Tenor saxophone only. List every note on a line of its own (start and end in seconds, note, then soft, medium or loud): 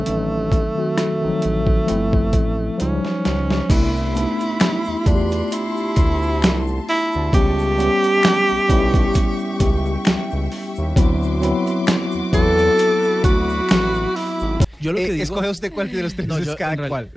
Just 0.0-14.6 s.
0.00 2.80 A3 medium
2.82 3.73 C#4 medium
3.72 5.09 E4 medium
5.08 5.55 D4 medium
5.54 6.72 E4 loud
6.89 7.31 E4 loud
7.34 10.02 G4 loud
12.34 13.20 A4 loud
13.24 14.17 F#4 loud
14.15 14.61 E4 loud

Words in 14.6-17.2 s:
Yo lo que Eh, digo- Escoge usted cuál de los tres No, es yo, cada en, real- cual.